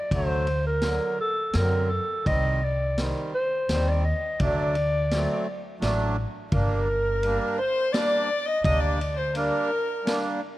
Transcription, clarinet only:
Already playing: D5
0.12 C5
0.67 A#4
1.21 A4
1.56 A#4
1.90 A4
2.27 D#5
2.64 D5
3.34 C5
3.88 D5
4.05 D#5
4.40 D5
6.53 A#4
7.58 C5
7.92 D5
8.48 D#5
8.65 D#5
8.81 D5
9.18 C5
9.37 A#4

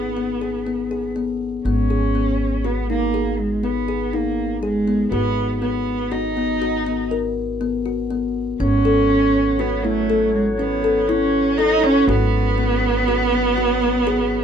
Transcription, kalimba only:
0.17 B3
0.41 G#4
0.67 B3
0.91 G#4
1.16 B3
1.66 B3
1.90 G#4
2.15 B3
2.65 F#4
2.90 D#4
3.14 G#4
3.63 B3
3.88 G#4
4.13 D#4
4.63 G#4
4.88 B3
5.12 F#4
5.62 B3
6.12 F#4
6.37 B3
6.62 F#4
6.86 B3
7.11 A#4
7.61 B3
7.86 F#4
8.10 B3
8.60 C#4
8.85 A4
9.10 C#4
9.59 F#4
9.84 E4
10.10 A4
10.59 C#4
10.84 A4
11.09 E4
11.59 A4
11.84 C#4
12.09 F#4
12.58 B3
13.08 F#4
13.33 B3
13.58 F#4
13.82 B3
14.07 G#4

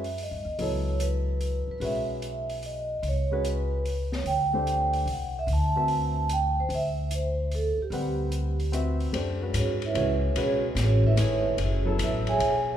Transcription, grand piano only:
0.59 F#3 B3 E4 A4
1.81 G#3 C#4 F#4 B4
3.31 G#3 C#4 F#4 B4
4.53 A3 D4 G4 C5
5.76 C4 F#4 B4 E5
7.92 G3 C4 B4 F#5
8.72 C4 F#4 B4 E5
9.13 A3 D4 G4 C5
9.41 G#3 C#4 F#4 B4
9.94 G#3 C#4 F#4 C#5
10.36 G#3 C#4 F#4 B4
11.16 A3 E4 G#4 C#5
11.85 F#3 B3 E4 A4

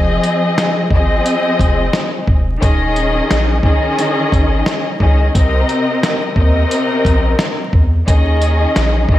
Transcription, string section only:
Already playing: F3 C4 G#4 D#5
0.93 F3 C4 G#4 D#5
2.60 D#3 C#4 G#4 D#5
3.63 D#3 C#4 G#4 D#5
5.00 D#3 C#4 G#4 D#5
5.34 C3 C4 A#4 D#5
6.36 C3 C4 A#4 D#5
8.07 D#3 C#4 G#4 D#5
9.11 D#3 C#4 G#4 D#5

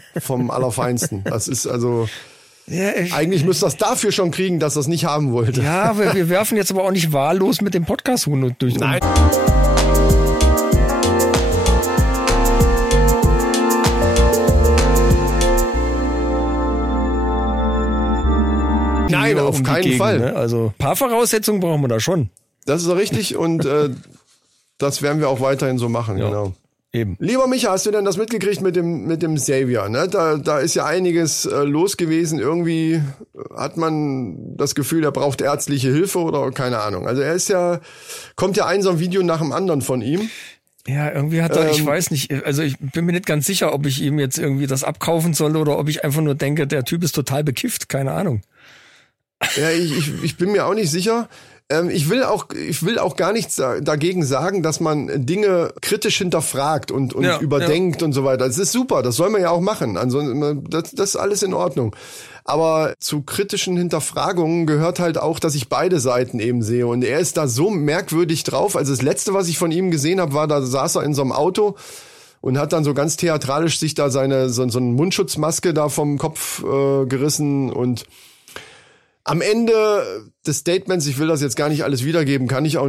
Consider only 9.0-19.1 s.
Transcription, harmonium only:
Already playing: A#3 D4 D#4 G4
9.30 A#3 D#4
9.35 G4
10.71 A#3 C4 F4
10.75 A5
11.81 A#3 C4 F4 A5
13.21 A#3 C4 F4
13.25 A5
14.32 A#3 C4 F4 A5
15.26 A#3 C4 F4 A5
15.71 C4 D4 F4
15.75 A4
18.21 A#3 D4 D#4
18.25 G4

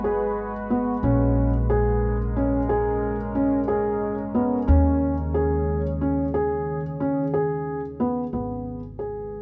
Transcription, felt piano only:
0.04 G#4
0.70 B3
1.04 C#4
1.70 G#4
2.36 C#4
2.69 G#4
3.35 C#4
3.68 G#4
4.34 B3
4.68 C#4
5.34 G#4
6.01 C#4
6.34 G#4
7.00 C#4
7.34 G#4
8.00 B3
8.33 B3
8.99 G#4

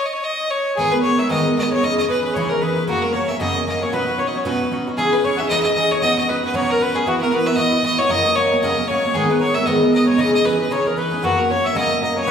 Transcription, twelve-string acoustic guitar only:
0.77 G#2 D#3 G#3 B3 D#4 A#4
0.91 G#3 B3 D#4 A#4
1.02 G#3 B3 D#4 A#4
1.18 G#3 B3 D#4 A#4
1.29 G#2 D#3 G#3 B3 D#4 A#4
1.45 G#3 B3 D#4 A#4
1.57 G#3 B3 D#4 A#4
1.72 G#3 B3 D#4 A#4
1.83 C#3 E3 C#4 D#4 G#4
1.97 C#4 D#4 G#4
2.08 E3 C#4 D#4 G#4
2.24 C#4 D#4 G#4
2.35 C#3 E3 C#4 D#4 G#4
2.50 C#4 D#4 G#4
2.61 E3 C#4 D#4 G#4
2.76 C#4 D#4 G#4
2.87 F#2 C#3 F#3 A#3 C#4 A#4
3.02 F#3 A#3 C#4 A#4
3.14 F#3 A#3 C#4 A#4
3.30 F#3 A#3 C#4 A#4
3.40 F#2 C#3 F#3 A#3 C#4 A#4
3.55 F#3 A#3 C#4 A#4
3.67 F#3 A#3 C#4 A#4
3.81 F#3 A#3 C#4 A#4
3.92 B2 F#3 C#4 D#4 F#4
4.07 C#4 D#4 F#4
4.18 F#3 C#4 D#4 F#4
4.34 C#4 D#4 F#4
4.45 B2 F#3 C#4 D#4 F#4
4.60 C#4 D#4 F#4
4.71 F#3 C#4 D#4 F#4
4.87 C#4 D#4 F#4
4.98 C#3 E3 C#4 D#4 G#4
5.12 C#4 D#4 G#4
5.24 E3 C#4 D#4 G#4
5.39 C#4 D#4 G#4
5.50 C#3 E3 C#4 D#4 G#4
5.65 C#4 D#4 G#4
5.75 E3 C#4 D#4 G#4
5.91 C#4 D#4 G#4
6.02 B2 F#3 C#4 D#4 F#4
6.17 C#4 D#4 F#4
6.28 F#3 C#4 D#4 F#4
6.43 C#4 D#4 F#4
6.54 B2 F#3 C#4 D#4 F#4
6.69 C#4 D#4 F#4
6.79 F#3 C#4 D#4 F#4
6.94 C#4 D#4 F#4
7.06 E3 B3 E4 F#4
7.20 B3 E4 F#4
7.31 E3 B3 E4 F#4
7.46 B3 E4 F#4
7.56 E3 B3 E4 F#4
7.71 B3 E4 F#4
7.82 E3 B3 E4 F#4
7.98 B3 E4 F#4
8.09 F#2 C#3 F#3 A#3 C#4 A#4
8.25 F#3 A#3 C#4 A#4
8.36 F#3 A#3 C#4 A#4
8.52 F#3 A#3 C#4 A#4
8.63 F#2 C#3 F#3 A#3 C#4 A#4
8.77 F#3 A#3 C#4 A#4
8.89 F#3 A#3 C#4 A#4
9.04 F#3 A#3 C#4 A#4
9.14 G#2 D#3 G#3 B3 D#4 A#4
9.29 G#3 B3 D#4 A#4
9.39 G#3 B3 D#4 A#4
9.55 G#3 B3 D#4 A#4
9.66 G#2 D#3 G#3 B3 D#4 A#4
9.81 G#3 B3 D#4 A#4
9.92 G#3 B3 D#4 A#4
10.07 G#3 B3 D#4 A#4
10.18 C#3 E3 C#4 D#4 G#4
10.33 C#4 D#4 G#4
10.44 E3 C#4 D#4 G#4
10.59 C#4 D#4 G#4
10.71 C#3 E3 C#4 D#4 G#4
10.85 C#4 D#4 G#4
10.96 E3 C#4 D#4 G#4
11.11 C#4 D#4 G#4
11.23 F#2 C#3 F#3 A#3 C#4 A#4
11.38 F#3 A#3 C#4 A#4
11.50 F#3 A#3 C#4 A#4
11.64 F#3 A#3 C#4 A#4
11.75 F#2 C#3 F#3 A#3 C#4 A#4
11.91 F#3 A#3 C#4 A#4
12.01 F#3 A#3 C#4 A#4
12.16 F#3 A#3 C#4 A#4
12.26 B2 F#3 C#4 D#4

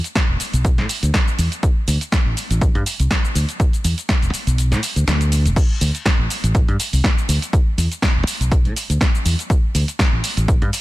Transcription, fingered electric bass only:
0.29 E1
0.53 B1
0.78 A2
1.03 D2
1.39 E2
1.88 D2
2.26 A1
2.50 A1
2.75 G2
3.00 C2
3.35 D2
3.84 E2
4.22 E1
4.34 muted fingered electric bass stroke
4.47 B1
4.71 A2
4.96 D2
5.07 D2
5.45 E1
5.81 D2
6.19 A1
6.44 A1
6.68 G2
6.93 C2
7.29 D2
7.78 E2
8.16 E1
8.40 B1
8.65 A2
8.90 D2
9.25 E2
9.75 D2
10.13 A1
10.37 A1
10.62 G2

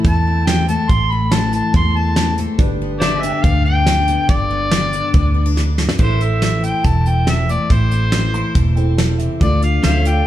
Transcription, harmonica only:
0.06 A5
0.47 G5
0.69 A5
0.90 C6
1.11 B5
1.33 A5
1.54 A5
1.76 C6
1.96 A5
2.99 D5
3.22 E5
3.42 F5
3.65 G5
4.29 D5
6.02 C5
6.23 E5
6.44 E5
6.64 G5
6.85 A5
7.08 G5
7.30 E5
7.51 D5
7.72 C5
9.42 D5
9.63 F5
9.84 F5
10.07 G5

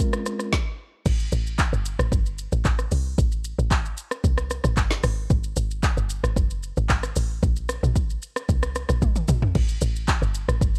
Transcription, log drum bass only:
1.06 A1
1.32 A1
1.73 G1
1.99 A1
2.12 G1
2.52 A1
2.65 A1
2.92 C2
3.18 A1
3.59 A1
4.24 C2
4.64 A1
4.77 G1
5.04 G#1
5.30 G#1
5.57 G#1
5.97 G1
6.24 G#1
6.36 F#1
6.77 G#1
6.90 G#1
7.16 A1
7.43 A#1
7.83 A#1
8.49 C2
8.89 A#1
9.02 A1
9.29 A#1
9.55 A1
9.82 A1
10.22 G1
10.48 A1
10.61 G1

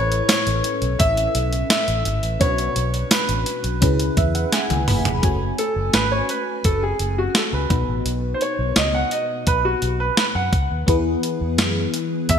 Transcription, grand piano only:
Already playing: C#5
0.28 C#5
0.99 E5
1.70 E5
2.41 C#5
3.11 B4
5.59 A4
5.94 B4
6.12 C#5
6.29 B4
6.65 A4
6.83 G#4
7.18 F#4
7.36 A4
7.53 B4
8.34 C5
8.42 C#5
8.77 D#5
8.95 F#5
9.12 D#5
9.47 B4
9.65 F#4
10.00 B4
10.18 B4
10.35 F#5
12.30 E5

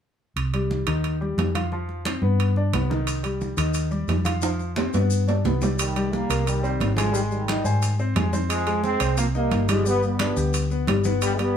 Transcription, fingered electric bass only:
0.36 C2
0.87 D#2
1.37 F2
2.22 G2
2.73 C2
3.57 D#2
4.08 F2
4.94 G2
5.44 C2
6.29 C2
6.80 G#1
7.64 G#2
8.15 F2
9.01 C2
9.51 G1
10.37 D2
10.87 G1

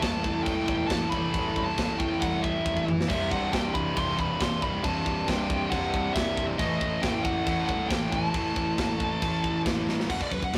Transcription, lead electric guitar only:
0.02 A5
0.43 G5
0.66 G5
0.87 A5
1.09 B5
1.65 A5
1.98 G5
2.21 F#5
2.43 E5
3.09 E5
3.31 F#5
3.53 G5
3.74 B5
3.98 C6
4.20 B5
4.42 C6
4.63 B5
4.84 A5
5.28 G5
5.70 F#5
6.14 E5
6.59 D#5
7.02 G5
7.24 F#5
7.66 F#5
7.89 G5
8.12 A5
10.10 F#5
10.22 D5
10.32 B4
10.44 F#5

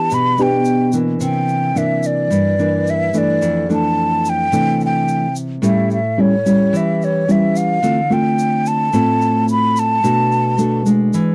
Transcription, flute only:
Already playing: A5
0.14 B5
0.42 G5
1.22 G5
1.78 E5
2.06 D5
2.90 E5
3.18 D5
3.73 A5
4.29 G5
4.86 G5
5.65 E5
5.93 E5
6.21 C#5
6.77 E5
7.04 C#5
7.31 E5
7.57 F5
8.13 G5
8.68 A5
9.51 B5
9.79 A5

